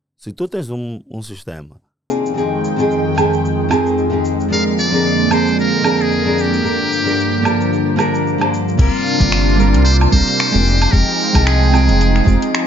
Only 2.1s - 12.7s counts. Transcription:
Already playing: nylon-string guitar C4 D#4 G4 G#4
2.10 analog synth pad F2 D#3 G#3 G5, shaker
2.26 shaker
2.34 nylon-string guitar C4 D#4 G4 G#4, shaker
2.65 shaker
2.76 nylon-string guitar C4 D#4 F4 G4 G#4, shaker
2.91 shaker
3.15 nylon-string guitar C4 D#4 G4, low woodblock, shaker
3.19 nylon-string guitar G#4
3.33 shaker
3.45 shaker
3.69 nylon-string guitar C4 D#4 F4 G4 G#4, low woodblock, shaker
3.86 shaker
3.98 shaker
4.10 nylon-string guitar C4 D#4 F4 G4 G#4
4.25 shaker
4.40 shaker
4.48 analog synth pad D3 A#3, nylon-string guitar F3 C4 D4 G#4 A#4, muted trumpet F5, shaker
4.79 muted trumpet D5, shaker
4.90 nylon-string guitar F3 C4 D4 G#4 A#4, shaker
5.06 shaker
5.28 nylon-string guitar F3 C4 D4 G#4 A#4, low woodblock, shaker
5.33 muted trumpet C5
5.47 shaker
5.59 muted trumpet A#4, shaker
5.81 nylon-string guitar F3 C4 D4 G#4, low woodblock, shaker
5.85 nylon-string guitar A#4
6.00 muted trumpet G#4, shaker
6.12 shaker
6.23 nylon-string guitar F3 C4 D4 F4 G#4 A#4
6.38 muted trumpet G4, shaker
6.54 shaker
6.61 nylon-string guitar A#3 D4 G4
6.65 analog synth pad G2 F3, nylon-string guitar A#4, shaker
6.92 shaker
7.03 nylon-string guitar A#3 D4 G4 A#4
7.08 shaker
7.20 shaker
7.42 nylon-string guitar A#3 D4 F4 G4 A#4, low woodblock, shaker
7.61 shaker
7.73 shaker
7.96 nylon-string guitar A#3 D4 F4 G4 A#4, low woodblock, shaker
8.15 shaker
8.27 shaker
8.38 nylon-string guitar A#3 D4 G4, low woodblock
8.42 nylon-string guitar C5
8.54 shaker
8.68 shaker
8.77 analog synth bass C2, analog synth pad C3 A#3 D4 F4, nylon-string guitar G3 C4 D4 F4 A#4, muted trumpet F4, kick, closed hi-hat, crash, shaker
8.95 shaker
9.06 shaker
9.18 analog synth bass G1, nylon-string guitar G3 C4 D4 F4 A#4, kick, closed hi-hat, shaker
9.32 finger snap, closed hi-hat, shaker
9.49 shaker
9.56 nylon-string guitar G3 C4 D4 F4 A#4
9.60 shaker
9.74 analog synth bass C2, closed hi-hat, shaker
9.85 muted trumpet C5, closed hi-hat, shaker
10.01 low woodblock, shaker
10.11 analog synth bass C2, nylon-string guitar G3 C4 D4 F4, muted trumpet C5, kick, shaker
10.15 nylon-string guitar A#4
10.28 closed hi-hat, shaker
10.40 finger snap, closed hi-hat, shaker
10.51 analog synth bass F1, nylon-string guitar G#3 C4 D#4 F4 G4
10.66 analog synth pad F3 G#3 D#4 G5, shaker
10.82 closed hi-hat, low woodblock, shaker
10.90 analog synth bass F1, nylon-string guitar G#3 C4 D#4 F4 G4, muted trumpet A#4, kick, closed hi-hat, shaker
11.09 shaker
11.21 shaker
11.33 analog synth bass C2, nylon-string guitar G#3 C4 D#4 F4 G4, kick, closed hi-hat, low woodblock, shaker
11.46 muted trumpet G#4, finger snap, closed hi-hat, shaker
11.63 shaker
11.70 nylon-string guitar G#3 C4 D#4 F4, low woodblock
11.74 nylon-string guitar G5, shaker
11.89 analog synth bass F1, closed hi-hat, shaker
12.01 closed hi-hat, shaker
12.16 finger snap, shaker
12.24 analog synth bass F1, nylon-string guitar G#3 C4 D#4 F4 G4, kick, shaker
12.42 closed hi-hat, shaker
12.55 finger snap, closed hi-hat, shaker

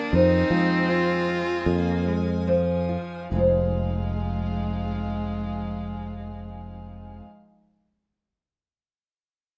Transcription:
Already playing: nylon-string guitar D#3 D#4, viola A#3, cello D4, string section F5 G5 D#6
0.11 fretless electric bass F2, nylon-string guitar F2 C5, viola C4, cello D#4, string section C5 G#5
0.50 fretless electric bass F3, nylon-string guitar G#3
0.88 nylon-string guitar D#4, cello F4
1.27 nylon-string guitar D#4
1.60 viola C4
1.66 fretless electric bass F2, viola A#3, nylon-string guitar D#4
2.07 viola G#3, nylon-string guitar D#4
2.47 viola F3, nylon-string guitar C5
2.89 nylon-string guitar F4
3.31 fretless electric bass F1, nylon-string guitar F2 G#3, string section F3 D#4 G#4 F5, viola G#3
3.35 nylon-string guitar D#4 F4 C5

